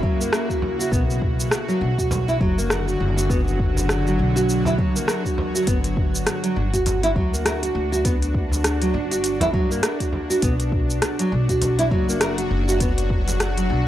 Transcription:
Already playing: synth drone C#3 A#3 E4 F#4
0.03 upright bass F#2, nylon-string guitar F#3, kick
0.20 nylon-string guitar A#3, cabasa
0.33 nylon-string guitar A#4, cross-stick, cabasa
0.50 nylon-string guitar F#4, kick, cabasa
0.62 frame drum
0.79 nylon-string guitar F#4, cabasa
0.92 upright bass B1, synth drone D3 F#3, nylon-string guitar B3, kick, cabasa
1.10 cabasa
1.22 kick
1.40 cabasa
1.51 cross-stick, cabasa
1.68 nylon-string guitar F#3, cabasa
1.81 upright bass B1, nylon-string guitar D4
1.98 nylon-string guitar F#4, kick, cabasa
2.11 frame drum, cabasa
2.28 nylon-string guitar E4, cabasa
2.41 upright bass F#1, nylon-string guitar F#3, kick
2.58 nylon-string guitar A#3, cabasa
2.70 nylon-string guitar A#4, cross-stick, cabasa
2.88 nylon-string guitar F#4, cabasa
3.00 upright bass F#1
3.17 nylon-string guitar F#4, cabasa
3.30 nylon-string guitar B3, synth drone C#5, kick, cabasa
3.48 cabasa
3.59 kick
3.77 frame drum, cabasa
3.89 cross-stick, cabasa
4.06 nylon-string guitar F#3, cabasa
4.19 upright bass B1, nylon-string guitar D4
4.36 nylon-string guitar F#4, cabasa
4.49 cabasa
4.65 nylon-string guitar E4, frame drum, cabasa
4.78 upright bass F#1, nylon-string guitar F#3, kick
4.96 nylon-string guitar A#3, cabasa
5.08 nylon-string guitar A#4, cross-stick, cabasa
5.25 nylon-string guitar F#4, kick, cabasa
5.38 frame drum
5.55 nylon-string guitar F#4, cabasa
5.67 upright bass G1, nylon-string guitar B3, synth drone D4, kick, closed hi-hat, cabasa
5.84 closed hi-hat, cabasa
5.97 kick
6.15 cabasa
6.27 cross-stick, closed hi-hat, cabasa
6.44 nylon-string guitar F#3, closed hi-hat, cabasa
6.56 upright bass G1, nylon-string guitar D4
6.73 nylon-string guitar F#4, kick, closed hi-hat, cabasa
6.86 closed hi-hat, frame drum, cabasa
7.03 nylon-string guitar E4, closed hi-hat, cabasa
7.16 upright bass D2, nylon-string guitar F#3, kick
7.33 nylon-string guitar A#3, cabasa
7.45 nylon-string guitar A#4, cross-stick, closed hi-hat, cabasa
7.63 nylon-string guitar F#4, closed hi-hat, cabasa
7.75 upright bass D2
7.92 nylon-string guitar F#4, cabasa
8.05 nylon-string guitar B3, kick, closed hi-hat, cabasa
8.22 closed hi-hat, cabasa
8.34 kick
8.51 frame drum, cabasa
8.64 cross-stick, closed hi-hat, cabasa
8.81 nylon-string guitar F#3, closed hi-hat, cabasa
8.94 upright bass G1, nylon-string guitar D4
9.11 nylon-string guitar F#4, closed hi-hat, cabasa
9.24 closed hi-hat, cabasa
9.41 nylon-string guitar E4, closed hi-hat, frame drum, cabasa
9.53 upright bass G2, nylon-string guitar F#3, kick
9.71 nylon-string guitar A#3, cabasa
9.83 nylon-string guitar A#4, cross-stick, closed hi-hat, cabasa
10.00 nylon-string guitar F#4, kick, closed hi-hat, cabasa
10.13 frame drum
10.30 nylon-string guitar F#4, cabasa
10.42 upright bass B1, synth drone F#3 F#4, nylon-string guitar B3, kick, closed hi-hat, cabasa
10.60 closed hi-hat, cabasa
10.72 kick
10.90 cabasa
11.02 cross-stick, closed hi-hat, cabasa
11.19 nylon-string guitar F#3, closed hi-hat, cabasa
11.32 upright bass B1, nylon-string guitar D4
11.49 nylon-string guitar F#4, kick, closed hi-hat, cabasa
11.62 closed hi-hat, frame drum, cabasa
11.79 nylon-string guitar E4, closed hi-hat, cabasa
11.91 upright bass F#1, nylon-string guitar F#3, kick
12.09 nylon-string guitar A#3, cabasa
12.21 nylon-string guitar A#4, cross-stick, closed hi-hat, cabasa
12.38 nylon-string guitar F#4, closed hi-hat, cabasa
12.51 upright bass F#1
12.68 nylon-string guitar F#4, cabasa
12.80 nylon-string guitar B3, kick, closed hi-hat, cabasa
12.98 closed hi-hat, cabasa
13.10 kick
13.28 closed hi-hat, frame drum, cabasa
13.40 cross-stick, closed hi-hat, cabasa
13.57 nylon-string guitar F#3, closed hi-hat, cabasa
13.70 upright bass B1, nylon-string guitar D4

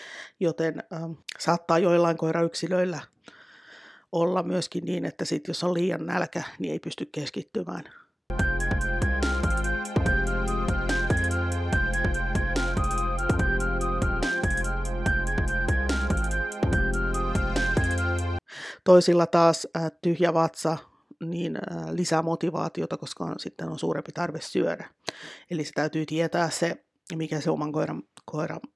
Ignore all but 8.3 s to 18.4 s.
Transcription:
Already playing: grand piano F3 G#3 C4 G4, analog synth pad G#3 F4 C5 G5
8.39 808-style bass F1, flute G6, kick, closed hi-hat
8.60 flute G#6, closed hi-hat
8.71 808-style bass F1, kick
8.81 flute G6, closed hi-hat
9.02 808-style bass C2, flute G#6, kick, closed hi-hat
9.22 flute F6, snare, closed hi-hat
9.43 808-style bass G#1, flute F6, kick, closed hi-hat
9.50 closed hi-hat
9.57 closed hi-hat
9.64 flute G6, closed hi-hat
9.85 closed hi-hat
9.96 808-style bass F2, grand piano F3, kick
10.04 808-style bass F1, grand piano G#3 C4, flute G6, kick, closed hi-hat
10.12 grand piano G4
10.27 flute F6, closed hi-hat
10.47 flute D#6, closed hi-hat
10.68 808-style bass F1, flute F6, kick, closed hi-hat
10.89 flute G6, snare, closed hi-hat
11.10 808-style bass F2, flute G#6, kick, closed hi-hat
11.17 closed hi-hat
11.24 closed hi-hat
11.31 flute F6, closed hi-hat
11.52 closed hi-hat
11.73 808-style bass F1, flute G6, kick, closed hi-hat
11.93 flute G#6, closed hi-hat
12.04 808-style bass F1, kick
12.14 flute G6, closed hi-hat
12.35 808-style bass F1, flute G#6, kick, closed hi-hat
12.56 flute F6, snare, closed hi-hat
12.77 808-style bass F1, flute D#6, kick, closed hi-hat
12.84 closed hi-hat
12.91 closed hi-hat
12.98 closed hi-hat
13.19 flute F6, closed hi-hat
13.29 808-style bass F2, grand piano F3, kick, closed hi-hat
13.37 808-style bass F1, grand piano G#3 C4, analog synth pad G#3, flute G6, kick, closed hi-hat
13.45 grand piano G4
13.60 flute F6, closed hi-hat
13.81 flute D#6, closed hi-hat
14.02 808-style bass D#1, flute F6, kick, closed hi-hat
14.23 flute G6, snare, closed hi-hat
14.43 808-style bass F1, flute G#6, kick, closed hi-hat
14.50 closed hi-hat
14.57 closed hi-hat
14.64 flute F6, closed hi-hat
14.85 closed hi-hat
15.06 808-style bass F1, flute G6, kick, closed hi-hat
15.27 flute G#6, closed hi-hat
15.38 808-style bass F1, kick
15.48 flute G6, closed hi-hat
15.68 808-style bass C2, flute G#6, kick, closed hi-hat
15.89 flute F6, snare, closed hi-hat
16.10 808-style bass G#1, flute F6, kick, closed hi-hat
16.17 closed hi-hat
16.24 closed hi-hat
16.31 flute G6, closed hi-hat
16.52 closed hi-hat
16.63 808-style bass F2, grand piano F3, kick
16.71 808-style bass F1, grand piano G#3 C4, analog synth pad F4 C5 G5, flute G6, kick, closed hi-hat
16.79 grand piano G4
16.94 flute F6, closed hi-hat
17.14 flute D#6, closed hi-hat
17.35 808-style bass F1, flute F6, kick, closed hi-hat
17.56 flute G6, snare, closed hi-hat
17.77 808-style bass F2, flute G#6, kick, closed hi-hat
17.84 closed hi-hat
17.91 closed hi-hat
17.98 flute F6, closed hi-hat
18.19 closed hi-hat

